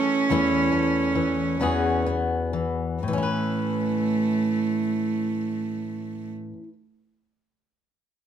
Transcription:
Already playing: steel-string acoustic guitar E3 A3 C#4 A4, cello C#4
0.30 steel-string acoustic guitar E2 E3 A3 E4 A4
0.72 steel-string acoustic guitar A3
1.15 steel-string acoustic guitar E3
1.60 steel-string acoustic guitar E2 E3 B3 F#4 G#4
2.06 steel-string acoustic guitar B3
2.53 steel-string acoustic guitar E3
3.03 steel-string acoustic guitar A2, cello A3
3.08 steel-string acoustic guitar E3
3.13 steel-string acoustic guitar C#4
3.18 steel-string acoustic guitar E4
3.23 steel-string acoustic guitar B4

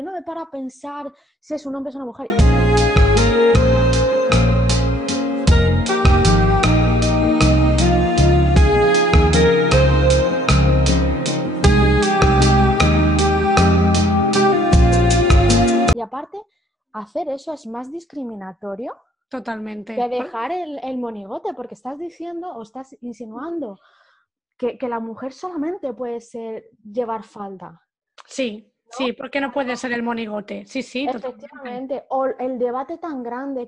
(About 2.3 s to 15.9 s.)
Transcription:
2.31 alto saxophone A#4
2.39 fingered electric bass A#1, steel-string acoustic guitar A#3 C#4 G#4 C5, alto saxophone G#4, kick, closed hi-hat
2.58 steel-string acoustic guitar C#4 G#4 C5
2.77 closed hi-hat
2.96 fingered electric bass G#1, steel-string acoustic guitar C#4 G#4 C5, kick, cross-stick
3.15 steel-string acoustic guitar A#3 C#4 G#4 C5, alto saxophone A#4, closed hi-hat
3.53 fingered electric bass A#1, steel-string acoustic guitar A#3 C#4 G#4 C5, alto saxophone C5, kick, cross-stick, closed hi-hat
3.73 steel-string acoustic guitar C#4 G#4 C5
3.93 closed hi-hat
4.11 steel-string acoustic guitar C#4 G#4 C5
4.29 fingered electric bass A#1, steel-string acoustic guitar A#3 C#4 G#4 C5, cross-stick, closed hi-hat
4.49 steel-string acoustic guitar C#4 G#4 C5
4.69 steel-string acoustic guitar A#3 C#4 G#4 C5, closed hi-hat
5.08 steel-string acoustic guitar A#3 C#4 G#4 C5, closed hi-hat
5.47 fingered electric bass F1, steel-string acoustic guitar F3 A#3 D#4 G#4, kick, closed hi-hat
5.51 alto saxophone A#4
5.66 steel-string acoustic guitar A#3 D#4 G#4
5.86 alto saxophone G4, closed hi-hat
6.05 fingered electric bass F1, steel-string acoustic guitar A#3 D#4 G#4, kick, cross-stick
6.25 fingered electric bass G#1, steel-string acoustic guitar F3 A#3 D#4, closed hi-hat
6.63 fingered electric bass A#1, steel-string acoustic guitar F3 A#3 D#4 G#4, alto saxophone D#4, cross-stick, closed hi-hat
6.82 steel-string acoustic guitar A#3 D#4 G#4
7.02 alto saxophone D#4, closed hi-hat
7.20 steel-string acoustic guitar A#3 D#4 G#4
7.39 fingered electric bass C2, steel-string acoustic guitar F3 A#3 D#4 G#4, cross-stick, closed hi-hat
7.59 steel-string acoustic guitar A#3 D#4 G#4
7.77 steel-string acoustic guitar F3 A#3 D#4 G#4, alto saxophone F4, closed hi-hat
8.17 fingered electric bass C#2, steel-string acoustic guitar C#3 F3 C4 D#4, closed hi-hat
8.55 steel-string acoustic guitar C#3 F3 C4 D#4, alto saxophone G#4, kick, closed hi-hat
8.73 steel-string acoustic guitar F3 C4 D#4
8.94 closed hi-hat
9.13 fingered electric bass D#2, steel-string acoustic guitar F3 C4 D#4, kick, cross-stick
9.32 steel-string acoustic guitar C#3 F3 C4 D#4, alto saxophone A#4, closed hi-hat
9.71 fingered electric bass C#2, steel-string acoustic guitar C#3 F3 C4 D#4, alto saxophone C5, cross-stick, closed hi-hat
9.91 steel-string acoustic guitar F3 C4 D#4
10.10 closed hi-hat
10.30 steel-string acoustic guitar F3 C4 D#4
10.48 fingered electric bass C#2, steel-string acoustic guitar C#3 F3 C4 D#4, cross-stick, closed hi-hat
10.67 steel-string acoustic guitar F3 C4 D#4
10.86 steel-string acoustic guitar C#3 F3 C4 D#4, closed hi-hat
11.25 steel-string acoustic guitar C#3 F3 C4 D#4, closed hi-hat
11.45 steel-string acoustic guitar F3 C4 D#4
11.63 fingered electric bass C2, steel-string acoustic guitar C3 G#3 D#4 G4, alto saxophone G#4, kick, closed hi-hat
11.81 steel-string acoustic guitar G#3 D#4 G4
12.02 alto saxophone G4, closed hi-hat
12.21 fingered electric bass C2, steel-string acoustic guitar G#3 D#4 G4, kick, cross-stick
12.39 steel-string acoustic guitar C3 G#3 D#4 G4, closed hi-hat
12.77 fingered electric bass D#2, steel-string acoustic guitar C3 G#3 D#4 G4, alto saxophone D#4, cross-stick, closed hi-hat
12.97 steel-string acoustic guitar G#3 D#4 G4
13.19 alto saxophone G4, closed hi-hat
13.38 steel-string acoustic guitar G#3 D#4 G4
13.57 fingered electric bass F2, steel-string acoustic guitar C3 G#3 D#4 G4, cross-stick, closed hi-hat
13.76 steel-string acoustic guitar G#3 D#4 G4
13.95 steel-string acoustic guitar C3 G#3 D#4 G4, closed hi-hat
14.33 steel-string acoustic guitar C3 G#3 D#4 G4, alto saxophone G4, closed hi-hat
14.53 steel-string acoustic guitar G#3 D#4 G4, alto saxophone F4
14.71 fingered electric bass A#1, steel-string acoustic guitar A#3 C#4 G#4 C5, kick, closed hi-hat, shaker
14.92 steel-string acoustic guitar C#4 G#4 C5, shaker
15.11 closed hi-hat, shaker
15.29 fingered electric bass G#1, steel-string acoustic guitar C#4 G#4 C5, kick, cross-stick, shaker
15.48 steel-string acoustic guitar A#3 C#4 G#4 C5, closed hi-hat, shaker
15.68 shaker
15.87 fingered electric bass A#1, steel-string acoustic guitar A#3 C#4 G#4 C5, kick, cross-stick, closed hi-hat, shaker

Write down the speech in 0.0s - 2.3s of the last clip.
no me paro a pensar si es un hombre o es una mujer.